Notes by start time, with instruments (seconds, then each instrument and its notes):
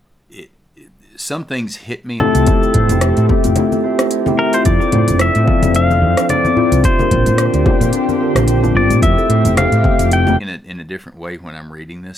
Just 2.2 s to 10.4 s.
Already playing: analog synth pad A3 G4, harp E4 A4 C5 E5, tine electric piano G4 E5
2.20 tine electric piano A3 C4 E4 A4, harp G4, pedal steel guitar A4, low conga
2.35 fretless electric bass C2, harp F4, closed hi-hat, shaker
2.45 tine electric piano A3 C4 E5, harp E4, kick, closed hi-hat, high conga, shaker
2.50 tine electric piano G4
2.62 harp A4, shaker
2.74 fretless electric bass A2, harp C5, kick, closed hi-hat, low conga
2.89 fretless electric bass F1, harp E4, closed hi-hat, high conga, low conga, shaker
3.01 harp E4, cross-stick, closed hi-hat, shaker
3.17 fretless electric bass A2, harp E5, closed hi-hat, shaker
3.29 tine electric piano A3 C4 G4 E5, harp G4, kick, high conga
3.44 fretless electric bass F1, harp F4, closed hi-hat, low conga, shaker
3.56 harp E4, closed hi-hat, low conga, shaker
3.72 harp A4, high conga, shaker
3.84 tine electric piano A3 C4 A4 E5, harp C5
3.99 harp E4, cross-stick, closed hi-hat, shaker
4.11 harp E4, closed hi-hat, shaker
4.25 tine electric piano A3 C4 E4 G4, harp E5, high conga, low conga, shaker
4.38 harp G4, pedal steel guitar A#4
4.53 harp F4, pedal steel guitar C5, closed hi-hat, shaker
4.63 fretless electric bass F2, tine electric piano C4 E4 F4, analog synth pad C4, harp D4, pedal steel guitar D5, kick, closed hi-hat, high conga, shaker
4.68 tine electric piano A4
4.81 harp A4, shaker
4.92 fretless electric bass A2, harp C5, closed hi-hat, low conga
5.08 fretless electric bass F1, harp D4, closed hi-hat, high conga, shaker
5.19 harp D4, pedal steel guitar E5, cross-stick, closed hi-hat, shaker
5.35 fretless electric bass A2, harp D5, closed hi-hat, shaker
5.44 tine electric piano F3 C4 F5, harp F4, kick, high conga
5.49 tine electric piano A4
5.62 fretless electric bass F1, harp E4, closed hi-hat, low conga, shaker
5.75 harp D4, pedal steel guitar F5, closed hi-hat, shaker
5.90 harp A4, high conga, shaker
6.02 fretless electric bass F2, harp C5
6.17 harp D4, cross-stick, closed hi-hat, shaker
6.29 harp D4, pedal steel guitar D5, closed hi-hat, low conga, shaker
6.45 harp D5, high conga, shaker
6.55 tine electric piano C4 E4 F4 C5, harp F4, low conga
6.72 fretless electric bass C2, harp E4, closed hi-hat, shaker
6.81 analog synth pad D3 G4, tine electric piano C4 D4, harp D4, pedal steel guitar C5, kick, closed hi-hat, high conga, shaker
6.87 tine electric piano G4
6.99 harp A#4, low conga, shaker
7.11 fretless electric bass A#1, harp C5, kick, closed hi-hat, low conga
7.26 fretless electric bass A#2, harp D4, closed hi-hat, high conga, shaker
7.38 harp D4, cross-stick, closed hi-hat, shaker
7.54 fretless electric bass D2, harp D5, closed hi-hat, shaker
7.64 tine electric piano C4 D4 F4 G4, harp G4, kick, high conga, low conga
7.80 fretless electric bass A#2, harp F4, closed hi-hat, low conga, shaker
7.93 harp D4, closed hi-hat, shaker
8.08 harp A#4, high conga, shaker
8.19 tine electric piano C4 D4 F4 A#4, harp A#4
8.35 fretless electric bass A#1, harp C5, cross-stick, closed hi-hat, low conga, shaker
8.48 harp G4, closed hi-hat, shaker
8.62 tine electric piano C4 D4 F4 G4, harp G4, high conga, shaker
8.75 fretless electric bass G1, harp F4, pedal steel guitar D5
8.90 fretless electric bass A#2, harp C5, closed hi-hat, shaker
9.01 fretless electric bass F2, tine electric piano A3 C4 E4, analog synth pad A3 G4, harp E4, pedal steel guitar E5, kick, closed hi-hat, high conga, shaker
9.05 tine electric piano G4
9.18 harp A4, shaker
9.29 fretless electric bass A2, harp C5, closed hi-hat
9.45 fretless electric bass F1, harp E4, closed hi-hat, high conga, shaker
9.56 harp E4, pedal steel guitar F5, cross-stick, closed hi-hat, low conga, shaker
9.72 fretless electric bass A2, harp E5, closed hi-hat, shaker
9.82 tine electric piano A3 C4 E5, harp G4, kick, high conga
9.87 tine electric piano G4
9.99 fretless electric bass F1, harp F4, closed hi-hat, shaker
10.11 harp E4, pedal steel guitar G5, closed hi-hat, shaker
10.27 harp A4, high conga, low conga, shaker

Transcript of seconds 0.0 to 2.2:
it some things hit me